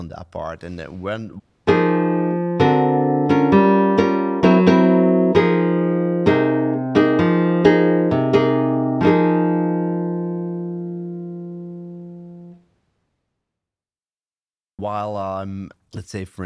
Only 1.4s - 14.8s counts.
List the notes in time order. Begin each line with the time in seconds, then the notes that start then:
1.67 F3 A#3 D#4 G#4
2.60 D3 C4 F#4 A#4
3.29 C#4 F4 A#4
3.52 G3
3.98 C#4 F4 A#4
4.43 F#3 C4 E4 A#4
4.67 C4 E4 A#4
5.35 F3 A#3 D#4 G#4
6.26 C3 A#3 D#4 G#4
6.95 A#3 D#4 G#4
7.19 F3
7.64 A#3 D#4 G#4
8.11 C3
8.33 A#3 D#4 G#4
9.01 F3 A#3 D#4
9.07 G#4